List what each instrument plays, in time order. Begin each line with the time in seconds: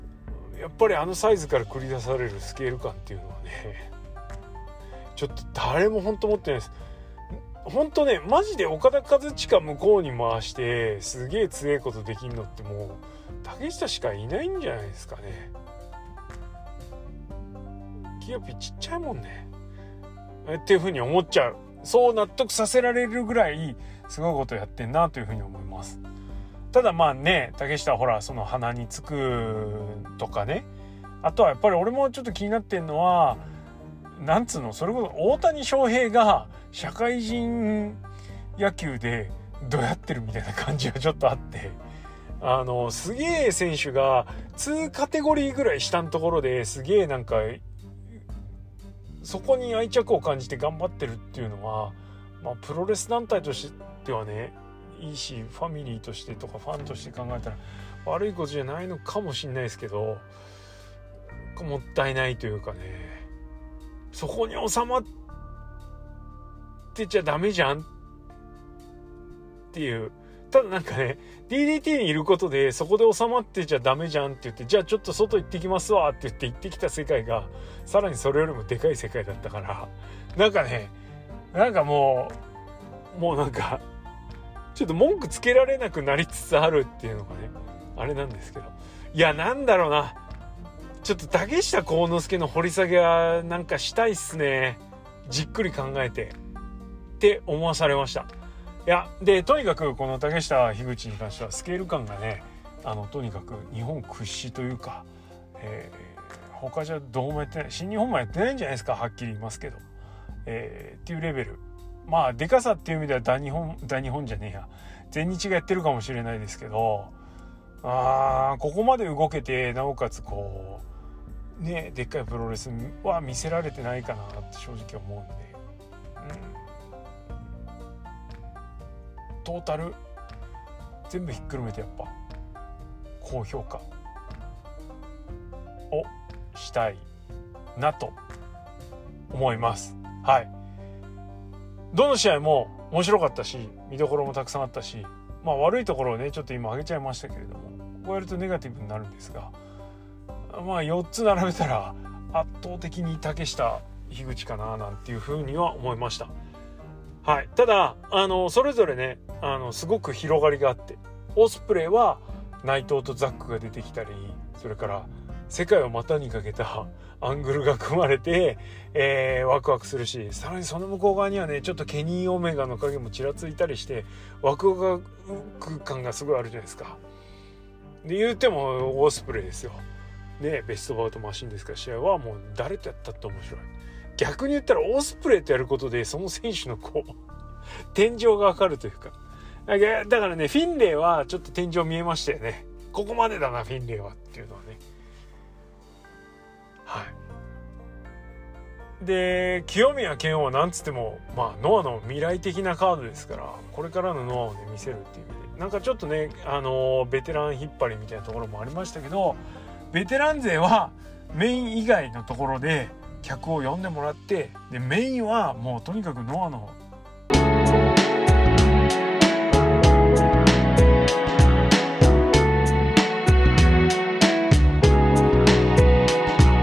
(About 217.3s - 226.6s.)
Already playing: string section E3 F#3 F#4
217.31 fretless electric bass C#2, grand piano C#3 A3 C#4 E4 G#4, string section A3 C#4, clean electric guitar A4, closed hi-hat
217.63 grand piano C#3 A3 C#4 E4 F#4, shaker
217.73 grand piano A4
217.97 snare, closed hi-hat
218.27 clean electric guitar F#4, kick, shaker
218.46 fretless electric bass A1
218.58 fretless electric bass C#2, kick, closed hi-hat
218.90 closed hi-hat, shaker
219.20 clean electric guitar E4, snare, closed hi-hat
219.50 fretless electric bass D2, grand piano C#3 A3 C#4 E4 G#4, snare, closed hi-hat, shaker
219.81 fretless electric bass C#2, string section C#3 B3 C#4, grand piano B3 D#4 E4 G#4, clean electric guitar G#4, kick, closed hi-hat
220.13 grand piano B3 D#4 E4 G#4, shaker
220.33 fretless electric bass B1
220.47 snare, closed hi-hat
220.77 clean electric guitar B4, kick, shaker
221.08 closed hi-hat
221.27 muted fretless electric bass stroke, snare
221.39 fretless electric bass B1, kick, closed hi-hat, shaker
221.71 snare, closed hi-hat
222.01 fretless electric bass C#2, grand piano B3 D#4 E4 F#4, kick, closed hi-hat, shaker
222.33 fretless electric bass C#2, string section F#3 A3 F#4, clean electric guitar A4, closed hi-hat
222.66 shaker
222.97 snare, closed hi-hat
223.26 clean electric guitar F#4, kick, shaker
223.46 fretless electric bass B1
223.58 fretless electric bass E2, kick, closed hi-hat
223.90 closed hi-hat, shaker
224.21 clean electric guitar E4, snare, closed hi-hat
224.51 fretless electric bass D2, kick, snare, closed hi-hat, shaker
224.82 fretless electric bass C#2, grand piano C#3 B3 D#4 F#4 G#4, string section E3 F#3 B3 D#4 F#4, clean electric guitar G#4, kick, closed hi-hat
225.12 grand piano C#3 B3 D#4 F#4 G#4
225.16 shaker
225.33 fretless electric bass B1
225.47 snare, closed hi-hat
225.77 clean electric guitar B4, kick, shaker
226.08 closed hi-hat
226.27 muted fretless electric bass stroke, snare
226.39 fretless electric bass B1, kick, closed hi-hat, shaker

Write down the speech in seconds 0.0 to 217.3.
やっぱりあのサイズから繰り出されるスケール感っていうのはねちょっと誰も本当持ってないです。本当ねマジで岡田和親向こうに回してすげえ強いことできんのってもう竹下しかいないんじゃないですかね。キヨピちっちゃいもんね。っていうふうに思っちゃう。そう納得させられるぐらいすごいことやってんなというふうに思います。ただまあね竹下ほらその鼻につくとかね。あとはやっぱり俺もちょっと気になってんのはなんつうの？それこそ大谷翔平が社会人野球でどうやってるみたいな感じがちょっとあって。あのすげえ選手が 2カテゴリーぐらい下のところですげえなんか そこに愛着を感じて頑張ってるっていうのは、まあ、プロレス団体としてはねいいしファミリーとしてとかファンとして考えたら悪いことじゃないのかもしんないですけどもったいないというかね。そこに収まってちゃダメじゃんっていう。ただなんかね DDT にいることでそこで収まってちゃダメじゃんって言ってじゃあちょっと外行ってきますわって言って行ってきた世界が さらにそれよりもでかい世界だったから。なんかねなんかもうもうなんかちょっと文句つけられなくなりつつあるっていうのがねあれなんですけど。いやなんだろうな。ちょっと竹下幸之助の掘り下げはなんかしたいっすね。じっくり考えて。って思わされました。いやでとにかくこの竹下樋口に関してはスケール感がねあのとにかく日本屈指というか、えー、他じゃどうもやってない新日本もやってないんじゃないですかはっきり言いますけど、えー、っていうレベル。まあでかさっていう意味では大日本大日本じゃねえや全日がやってるかもしれないですけどあーここまで動けてなおかつこうねでっかいプロレスは見せられてないかなって正直思うんで、うん、トータル全部ひっくるめてやっぱ高評価をしたいなと思います。はい。どの試合も面白かったし、見どころもたくさんあったし、まあ悪いところをね、ちょっと今挙げちゃいましたけれども、こうやるとネガティブになるんですが、まあ4つ並べたら 圧倒的に竹下、樋口かななんていうふうには思いました。はい。ただ、あの、それぞれね、あの、すごく広がりがあって、オスプレイは内藤とザックが出てきたり、それから世界を股にかけたアングルが組まれて、えー、ワクワクするし、さらにその向こう側にはね、ちょっとケニー・オメガの影もちらついたりして、ワクワク感がすごいあるじゃないですか。で、言うてもオスプレイですよ。ね、ベストバウトマシンですから、試合はもう誰とやったって面白い。逆に言ったらオスプレイとやることで、その選手のこう、天井がわかるというか。だからね、フィンレイはちょっと天井見えましたよね。ここまでだな、フィンレイはっていうのはね。はい。で、清宮健はなんつっても、まあ、ノアの未来的なカードですから、これからのノアをね、見せるっていう意味で、なんかちょっとね、あのベテラン引っ張りみたいなところもありましたけど、ベテラン勢はメイン以外のところで客を呼んでもらって、で、メインはもうとにかくノアの